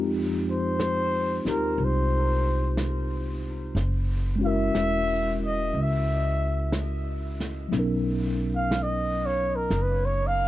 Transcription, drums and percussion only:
0.80 brush sweep soft
0.80 snare soft
0.80 hi-hat pedal medium
1.46 snare soft
1.79 brush sweep soft
2.77 brush sweep soft
2.77 snare soft
2.77 hi-hat pedal medium
3.77 brush sweep soft
3.77 snare soft
4.75 brush sweep soft
4.75 snare soft
4.75 hi-hat pedal medium
5.74 brush sweep soft
6.72 brush sweep soft
6.72 snare soft
6.72 hi-hat pedal soft
7.40 snare soft
7.73 brush sweep soft
7.73 snare soft
8.71 brush sweep soft
8.71 snare soft
8.71 hi-hat pedal medium
9.71 brush sweep soft
9.71 snare soft

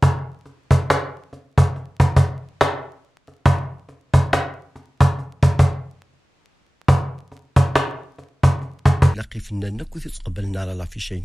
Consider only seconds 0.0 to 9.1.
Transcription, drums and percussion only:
0.03 cajon bass loud
0.46 cajon slap soft
0.71 cajon bass medium
0.90 cajon slap loud
1.33 cajon slap soft
1.58 cajon bass medium
1.76 cajon slap soft
2.00 cajon bass medium
2.00 cajon slap soft
2.16 cajon bass medium
2.61 cajon slap loud
3.28 cajon slap soft
3.46 cajon bass loud
3.89 cajon slap soft
4.14 cajon bass medium
4.33 cajon slap loud
4.76 cajon slap soft
5.00 cajon bass medium
5.19 cajon slap soft
5.43 cajon bass medium
5.43 cajon slap soft
5.59 cajon bass medium
6.88 cajon bass loud
7.32 cajon slap soft
7.56 cajon bass medium
7.75 cajon slap loud
8.18 cajon slap soft
8.43 cajon bass medium
8.62 cajon slap soft
8.85 cajon bass medium
8.85 cajon slap soft
9.02 cajon bass medium

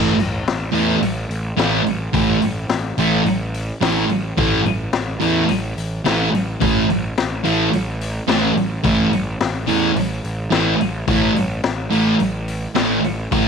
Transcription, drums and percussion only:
0.20 open hi-hat medium
0.48 snare loud
0.48 open hi-hat medium
0.75 open hi-hat medium
1.02 open hi-hat medium
1.31 open hi-hat medium
1.59 snare loud
1.59 open hi-hat medium
1.86 open hi-hat medium
2.14 kick loud
2.14 open hi-hat medium
2.42 open hi-hat medium
2.69 snare loud
2.69 open hi-hat medium
2.98 open hi-hat medium
3.26 open hi-hat medium
3.54 open hi-hat medium
3.82 snare loud
3.82 open hi-hat medium
4.10 open hi-hat medium
4.38 kick loud
4.38 open hi-hat medium
4.66 open hi-hat medium
4.93 snare loud
4.93 open hi-hat medium
5.21 open hi-hat medium
5.49 open hi-hat medium
5.78 open hi-hat medium
6.06 snare loud
6.06 open hi-hat medium
6.34 open hi-hat medium
6.61 kick loud
6.61 open hi-hat medium
6.90 open hi-hat medium
7.18 snare loud
7.18 open hi-hat medium
7.45 open hi-hat medium
7.73 open hi-hat medium
8.01 open hi-hat medium
8.29 snare loud
8.29 open hi-hat medium
8.57 open hi-hat medium
8.85 kick loud
8.85 open hi-hat medium
9.13 open hi-hat medium
9.40 snare loud
9.40 open hi-hat medium
9.68 open hi-hat medium
9.96 open hi-hat medium
10.24 open hi-hat medium
10.52 snare loud
10.52 open hi-hat medium
10.81 open hi-hat medium
11.08 kick loud
11.08 open hi-hat medium
11.36 open hi-hat medium
11.64 snare loud
11.64 open hi-hat medium
11.92 open hi-hat medium
12.20 open hi-hat medium
12.48 open hi-hat medium
12.76 snare loud
12.76 open hi-hat medium
13.04 open hi-hat medium
13.32 kick loud
13.32 open hi-hat medium

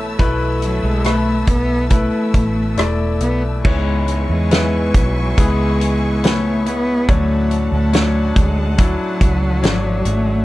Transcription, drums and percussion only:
0.19 kick medium
0.19 closed hi-hat medium
0.62 closed hi-hat medium
1.04 cross-stick medium
1.04 closed hi-hat medium
1.47 kick medium
1.47 closed hi-hat medium
1.90 kick medium
1.90 closed hi-hat medium
2.34 kick medium
2.34 closed hi-hat medium
2.77 cross-stick loud
2.77 closed hi-hat medium
3.20 closed hi-hat medium
3.65 kick loud
3.65 crash medium
4.08 closed hi-hat medium
4.51 snare loud
4.51 closed hi-hat medium
4.94 kick medium
4.94 closed hi-hat medium
5.38 kick medium
5.38 closed hi-hat medium
5.81 closed hi-hat medium
6.24 snare loud
6.24 closed hi-hat medium
6.66 closed hi-hat medium
7.09 kick loud
7.09 closed hi-hat medium
7.51 closed hi-hat medium
7.93 snare loud
7.93 closed hi-hat medium
8.36 kick medium
8.36 closed hi-hat medium
8.78 kick medium
8.78 closed hi-hat loud
9.21 kick medium
9.21 closed hi-hat medium
9.63 snare loud
9.63 closed hi-hat medium
10.05 closed hi-hat medium

